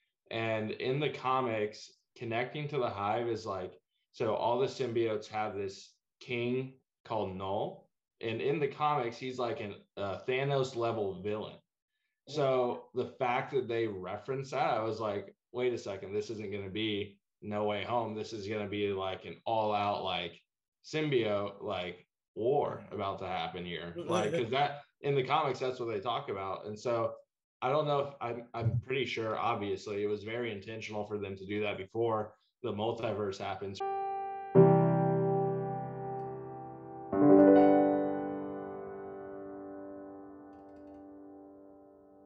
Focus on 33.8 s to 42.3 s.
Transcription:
33.80 36.14 G4 medium
34.55 37.30 C3 soft
34.55 37.30 E3 soft
34.55 37.28 G3 soft
37.13 40.47 G2 soft
37.21 40.56 D3 soft
37.29 40.64 G3 soft
37.38 40.73 D4 soft
37.47 40.81 B4 soft
37.56 40.90 F#5 soft

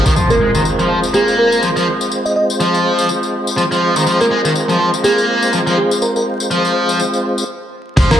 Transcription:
0.00 0.12 G#3 medium
0.00 0.12 C4 medium
0.00 0.12 G4 medium
0.00 0.15 A#4 medium
0.06 0.12 D#3 medium
0.06 kick medium
0.06 tambourine medium
0.16 0.29 F3 medium
0.16 7.44 G#3 medium
0.16 7.44 C4 medium
0.16 7.44 F4 medium
0.16 7.44 C5 medium
0.16 tambourine soft
0.16 impact medium
0.30 0.34 A#3 medium
0.30 0.79 A#4 medium
0.30 tambourine soft
0.41 0.49 G#3 medium
0.55 0.61 D#3 medium
0.55 tambourine medium
0.65 tambourine soft
0.79 0.88 F3 medium
0.79 tambourine soft
0.89 0.98 F3 medium
1.03 tambourine medium
1.14 1.62 A#3 medium
1.14 1.33 G#4 medium
1.14 tambourine soft
1.28 tambourine soft
1.38 1.58 A#4 medium
1.52 tambourine medium
1.62 1.68 F3 medium
1.62 tambourine soft
1.76 1.86 F3 medium
1.76 tambourine soft
2.01 tambourine medium
2.12 tambourine medium
2.25 2.32 D#5 medium
2.25 tambourine soft
2.36 2.45 D#5 medium
2.50 tambourine medium
2.60 3.08 F3 medium
2.60 tambourine soft
2.74 tambourine soft
2.99 tambourine medium
3.09 tambourine soft
3.23 tambourine soft
3.47 tambourine medium
3.57 3.63 F3 medium
3.57 tambourine soft
3.71 3.95 F3 medium
3.71 tambourine soft
3.96 4.03 D#3 medium
3.96 tambourine medium
4.06 4.19 F3 loud
4.06 tambourine medium
4.20 4.24 A#3 medium
4.20 4.69 A#4 medium
4.20 tambourine soft
4.31 4.40 G#3 medium
4.45 4.51 D#3 medium
4.45 tambourine medium
4.55 tambourine soft
4.69 4.78 F3 medium
4.69 tambourine soft
4.80 4.88 F3 medium
4.94 tambourine medium
5.04 5.52 A#3 medium
5.04 5.24 G#4 medium
5.04 tambourine soft
5.18 tambourine soft
5.43 tambourine medium
5.53 5.58 F3 medium
5.53 tambourine soft
5.67 5.77 F3 loud
5.67 tambourine soft
5.78 5.97 G#4 medium
5.91 tambourine medium
6.02 6.11 A#4 medium
6.02 tambourine soft
6.16 6.22 A#4 medium
6.16 tambourine soft
6.40 tambourine medium
6.51 6.98 F3 medium
6.51 tambourine soft
6.65 tambourine soft
6.89 tambourine medium
7.00 tambourine soft
7.14 tambourine soft
7.38 tambourine medium
7.97 8.07 F1 loud
7.97 8.09 F3 loud
7.97 8.19 G#3 medium
7.97 8.19 C4 medium
7.97 8.19 F4 medium
7.97 8.19 C5 medium
7.97 kick loud
7.97 ride medium
7.97 tambourine medium
7.97 impact medium
8.11 8.15 A#3 medium
8.11 8.19 A#4 medium
8.11 snare medium
8.11 tambourine soft

